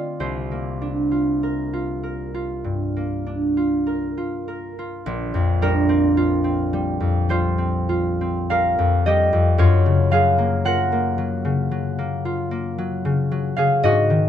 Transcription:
0.00 0.26 D3 soft
0.00 0.26 A3 soft
0.00 3.50 C4 soft
0.00 1.10 F4 soft
0.00 0.15 A#4 medium
0.00 0.19 C5 medium
0.00 3.50 D5 medium
0.20 4.10 C2 soft
0.20 4.10 C5 medium
0.51 2.95 A#3 soft
0.82 3.25 D4 soft
1.11 1.72 F4 soft
1.43 2.02 A#4 soft
1.73 2.33 F4 soft
2.03 3.86 A#4 soft
2.34 3.56 F4 soft
2.64 5.08 G2 soft
2.96 6.86 A#3 soft
3.26 5.62 D4 soft
3.57 4.16 F4 soft
3.87 4.47 A#4 soft
4.17 4.77 F4 soft
4.48 5.61 A#4 soft
4.79 6.16 F4 soft
5.06 8.96 A#1 medium
5.34 6.99 F2 medium
5.62 6.72 G3 medium
5.62 9.53 D4 medium
5.62 8.50 A#4 medium
5.89 6.43 C4 medium
6.17 7.30 F4 medium
6.44 7.57 C4 soft
6.73 7.28 G3 medium
7.00 8.77 F2 soft
7.29 8.49 G3 medium
7.29 7.88 F4 medium
7.29 9.63 C5 medium
7.58 8.20 C4 soft
7.89 9.58 F4 medium
8.21 9.63 C4 medium
8.50 9.05 G3 medium
8.50 10.66 A#4 medium
8.50 10.10 F5 medium
8.79 9.31 F2 soft
9.06 9.63 G3 medium
9.06 9.63 G4 medium
9.06 9.96 D#5 medium
9.33 9.63 F2 medium
9.58 13.48 F#2 medium
9.58 10.64 F4 medium
9.58 13.49 C#5 medium
9.86 11.43 C#3 medium
10.11 11.17 F#3 medium
10.11 13.57 G#4 medium
10.11 13.55 F5 medium
10.38 10.91 A#3 medium
10.65 12.24 F4 medium
10.65 14.28 A#4 medium
10.65 14.28 F#5 medium
10.92 11.97 A#3 medium
11.18 11.70 F#3 medium
11.45 13.04 C#3 soft
11.71 12.77 F#3 medium
11.98 12.50 A#3 medium
12.25 13.90 F4 medium
12.51 14.28 A#3 medium
12.78 13.30 F#3 medium
13.05 13.56 C#3 medium
13.31 14.28 F#3 medium
13.57 13.89 C#3 medium
13.57 14.28 G#4 medium
13.57 14.03 F5 medium
13.83 14.28 G#2 medium
13.83 14.28 F#4 medium
13.83 14.28 D#5 loud
14.10 14.28 D#3 medium

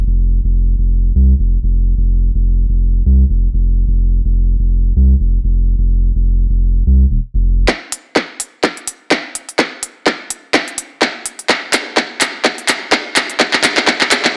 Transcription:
0.07 0.40 F1 loud
0.44 0.75 F1 medium
0.78 1.11 F1 medium
1.15 1.34 C2 medium
1.39 1.58 F1 medium
1.63 1.94 F1 medium
1.97 2.30 F1 loud
2.34 2.65 F1 loud
2.69 3.02 F1 medium
3.06 3.24 C2 medium
3.30 3.48 F1 medium
3.53 3.84 F1 medium
3.87 4.21 F1 medium
4.25 4.56 F1 loud
4.59 4.92 F1 medium
4.96 5.15 C2 medium
5.20 5.39 F1 medium
5.44 5.75 F1 medium
5.78 6.11 F1 loud
6.15 6.46 F1 medium
6.49 6.82 F1 medium
6.87 7.05 C2 medium
7.10 7.19 D#1 medium
7.34 7.65 F1 loud
7.68 kick loud
7.68 clap soft
7.92 open hi-hat medium
8.16 kick loud
8.16 clap soft
8.40 open hi-hat medium
8.64 kick loud
8.64 clap soft
8.77 open hi-hat soft
8.87 open hi-hat medium
9.11 kick loud
9.11 clap medium
9.35 open hi-hat medium
9.49 open hi-hat soft
9.59 kick loud
9.59 clap medium
9.83 open hi-hat loud
10.06 kick loud
10.06 clap medium
10.30 open hi-hat medium
10.54 kick loud
10.54 clap medium
10.68 open hi-hat soft
10.78 open hi-hat medium
11.02 kick loud
11.02 clap medium
11.26 open hi-hat medium
11.39 open hi-hat soft
11.49 kick loud
11.49 clap medium
11.73 clap medium
11.73 open hi-hat loud
11.97 kick loud
11.97 clap medium
12.21 clap medium
12.21 open hi-hat loud
12.45 kick loud
12.45 clap medium
12.58 open hi-hat soft
12.68 clap medium
12.68 open hi-hat loud
12.92 kick loud
12.92 clap medium
13.16 clap medium
13.16 open hi-hat medium
13.30 open hi-hat soft
13.40 kick loud
13.40 clap medium
13.53 clap medium
13.64 clap loud
13.64 open hi-hat loud
13.77 clap medium
13.87 kick loud
13.87 clap medium
14.01 clap medium
14.11 clap loud
14.11 open hi-hat loud
14.25 clap medium

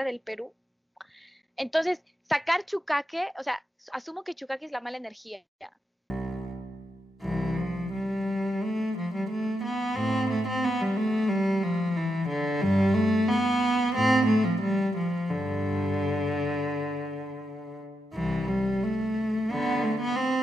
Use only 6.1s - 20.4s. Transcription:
6.10 6.49 C2 soft
7.22 7.55 C2 soft
7.22 7.55 E3 medium
7.58 7.93 F3 medium
7.93 8.61 G3 medium
8.63 8.96 A3 medium
8.97 9.13 F3 medium
9.14 9.30 G3 soft
9.30 9.62 A3 medium
9.64 9.96 B3 medium
9.96 10.27 A2 medium
9.96 10.29 C4 medium
10.30 10.46 A3 medium
10.48 10.63 C4 medium
10.64 10.80 B3 medium
10.82 10.97 G3 medium
10.97 11.30 A3 medium
11.29 11.63 G3 medium
11.63 11.96 F3 medium
11.97 12.30 E3 medium
12.29 12.62 D3 medium
12.62 12.93 G2 medium
12.62 12.96 G3 medium
12.94 13.28 A3 medium
13.29 13.95 B3 medium
13.95 14.26 A2 medium
13.95 14.28 C4 medium
14.26 14.44 A3 medium
14.44 14.62 F3 medium
14.61 14.95 G3 medium
14.97 15.31 F3 medium
15.31 16.34 G2 soft
15.31 17.79 D3 medium
18.14 18.46 C2 soft
18.14 18.46 E3 medium
18.48 18.83 G3 medium
18.84 19.52 A3 medium
19.51 19.83 D3 medium
19.51 19.85 B3 medium
19.84 20.01 A3 medium
20.00 20.17 B3 medium
20.16 20.43 C4 medium

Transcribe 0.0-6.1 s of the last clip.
del Perú. Entonces, sacar chucaque, o sea, asumo que chucaque es la mala energía,